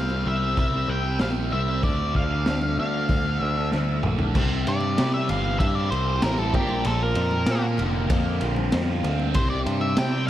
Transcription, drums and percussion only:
0.10 high conga
0.26 low conga
0.57 kick, open hi-hat, high conga
1.19 snare, open hi-hat
1.35 high conga
1.51 low conga
1.83 kick, open hi-hat
2.15 kick
2.46 snare, open hi-hat
2.61 high conga
2.77 low conga
3.09 kick, open hi-hat, high conga
3.72 snare, high conga
3.88 high conga
4.03 mid tom, low conga
4.18 floor tom, low conga
4.35 kick, crash
4.67 ride
4.81 high conga
4.98 snare, ride
5.28 ride, low conga
5.60 kick, ride
5.92 ride
6.22 snare, ride
6.38 high conga
6.53 kick, ride, low conga
6.69 high conga
6.85 ride
7.15 ride
7.31 high conga
7.46 snare, ride
7.78 ride, low conga
8.10 kick, ride
8.41 ride
8.56 high conga
8.72 snare, ride
8.88 high conga
9.03 ride, low conga
9.19 high conga
9.34 kick, ride
9.66 ride
9.81 high conga
9.97 snare, ride

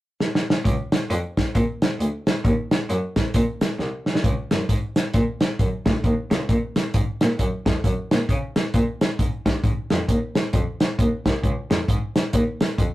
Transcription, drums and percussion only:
0.20 snare
0.35 snare
0.50 snare
0.65 kick, closed hi-hat
0.92 snare, closed hi-hat
1.10 closed hi-hat
1.37 kick, snare, closed hi-hat
1.55 kick, closed hi-hat
1.82 snare, closed hi-hat
2.00 closed hi-hat
2.27 snare, closed hi-hat
2.45 kick, closed hi-hat
2.71 snare, closed hi-hat
2.90 closed hi-hat
3.16 kick, snare, closed hi-hat
3.34 kick, closed hi-hat
3.61 snare, closed hi-hat
3.79 snare
4.06 snare
4.15 snare
4.24 kick, closed hi-hat
4.51 snare, closed hi-hat
4.69 kick, closed hi-hat
4.96 snare, closed hi-hat
5.14 kick, closed hi-hat
5.41 snare, closed hi-hat
5.59 kick, closed hi-hat
5.86 kick, snare, closed hi-hat
6.04 kick, closed hi-hat
6.31 snare, closed hi-hat
6.49 kick, closed hi-hat
6.76 snare, closed hi-hat
6.94 kick, closed hi-hat
7.21 snare, closed hi-hat
7.39 kick, closed hi-hat
7.66 kick, snare, closed hi-hat
7.84 kick, closed hi-hat
8.11 snare, closed hi-hat
8.29 kick, closed hi-hat
8.56 snare, closed hi-hat
8.74 kick, closed hi-hat
9.01 snare, closed hi-hat
9.19 kick, closed hi-hat
9.46 kick, snare, closed hi-hat
9.64 kick, closed hi-hat
9.90 snare, closed hi-hat
10.09 kick, closed hi-hat
10.35 snare, closed hi-hat
10.53 kick, closed hi-hat
10.80 snare, closed hi-hat
10.99 kick, closed hi-hat
11.26 kick, snare, closed hi-hat
11.44 kick, closed hi-hat
11.71 snare, closed hi-hat
11.88 kick, closed hi-hat
12.16 snare, closed hi-hat
12.33 kick, closed hi-hat
12.61 snare, closed hi-hat
12.78 kick, closed hi-hat

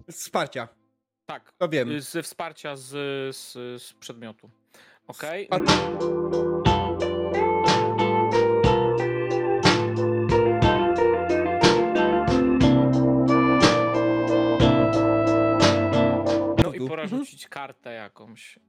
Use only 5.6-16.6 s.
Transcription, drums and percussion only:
5.66 snare, closed hi-hat
6.00 closed hi-hat
6.33 closed hi-hat
6.66 kick, closed hi-hat
7.00 closed hi-hat
7.33 closed hi-hat
7.65 snare, closed hi-hat
7.99 closed hi-hat
8.31 snare, closed hi-hat
8.64 kick, closed hi-hat
8.97 closed hi-hat
9.30 closed hi-hat
9.63 snare, closed hi-hat
9.96 closed hi-hat
10.29 kick, closed hi-hat
10.62 kick, closed hi-hat
10.95 closed hi-hat
11.29 closed hi-hat
11.61 snare, closed hi-hat
11.95 closed hi-hat
12.27 kick, snare, closed hi-hat
12.60 kick, closed hi-hat
12.93 closed hi-hat
13.27 closed hi-hat
13.60 snare, closed hi-hat
13.94 closed hi-hat
14.27 closed hi-hat
14.60 kick, closed hi-hat
14.92 closed hi-hat
15.26 closed hi-hat
15.59 snare, closed hi-hat
15.93 closed hi-hat
16.26 snare, closed hi-hat
16.59 kick

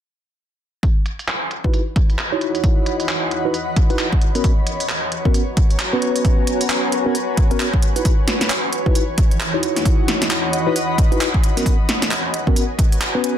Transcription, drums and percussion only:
0.83 kick, closed hi-hat
1.06 closed hi-hat
1.19 closed hi-hat
1.28 clap, closed hi-hat
1.51 closed hi-hat
1.64 kick
1.74 closed hi-hat
1.96 kick, closed hi-hat
2.10 closed hi-hat
2.19 clap, closed hi-hat
2.41 closed hi-hat
2.55 closed hi-hat
2.64 kick, closed hi-hat
2.86 closed hi-hat
3.00 closed hi-hat
3.09 clap, closed hi-hat
3.31 closed hi-hat
3.54 closed hi-hat
3.76 kick, closed hi-hat
3.90 closed hi-hat
3.99 clap, closed hi-hat
4.13 kick
4.21 closed hi-hat
4.35 closed hi-hat
4.44 kick, closed hi-hat
4.67 closed hi-hat
4.80 closed hi-hat
4.89 clap, closed hi-hat
5.12 closed hi-hat
5.25 kick
5.34 closed hi-hat
5.57 kick, closed hi-hat
5.70 closed hi-hat
5.80 clap, closed hi-hat
6.02 closed hi-hat
6.16 closed hi-hat
6.25 kick, closed hi-hat
6.47 closed hi-hat
6.61 closed hi-hat
6.70 clap, closed hi-hat
6.92 closed hi-hat
7.15 closed hi-hat
7.37 kick, closed hi-hat
7.51 closed hi-hat
7.60 clap, closed hi-hat
7.74 kick
7.82 closed hi-hat
7.96 closed hi-hat
8.05 kick, closed hi-hat
8.28 snare, closed hi-hat
8.41 snare, closed hi-hat
8.50 clap, closed hi-hat
8.73 closed hi-hat
8.86 kick
8.95 closed hi-hat
9.18 kick, closed hi-hat
9.31 closed hi-hat
9.40 clap, closed hi-hat
9.63 closed hi-hat
9.76 snare, closed hi-hat
9.85 kick, closed hi-hat
10.08 snare, closed hi-hat
10.22 snare, closed hi-hat
10.31 clap, closed hi-hat
10.53 closed hi-hat
10.76 closed hi-hat
10.98 kick, closed hi-hat
11.12 closed hi-hat
11.21 clap, closed hi-hat
11.34 kick
11.44 closed hi-hat
11.57 snare, closed hi-hat
11.66 kick, closed hi-hat
11.89 snare, closed hi-hat
12.02 snare, closed hi-hat
12.11 clap, closed hi-hat
12.34 closed hi-hat
12.47 kick
12.56 closed hi-hat
12.79 kick, closed hi-hat
12.92 closed hi-hat
13.01 clap, closed hi-hat
13.24 closed hi-hat

